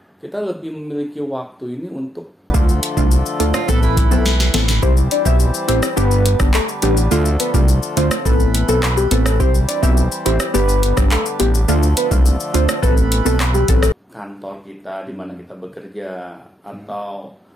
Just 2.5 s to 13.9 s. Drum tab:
HH |--x---x---x---x-|--x---x---x---x-|--x---x---x---x-|--x---x---x---x-|
SH |xxxxxxxxxxxxxxxx|xxxxxxxxxxxxxxxx|xxxxxxxxxxxxxxxx|xxxxxxxxxxxxxxxx|
CP |----------------|------------x---|------------x---|------------x---|
SD |-------r----oooo|-------r---r----|-------r----r--r|-------r---r----|
BD |o--o----o-o-----|o--o-------o----|---o----o-------|o--o-------o----|

HH |--x---x---x---x-|
SH |xxxxxxxxxxxxxxxx|
CP |------------x---|
SD |-------r----r--r|
BD |---o----o-----o-|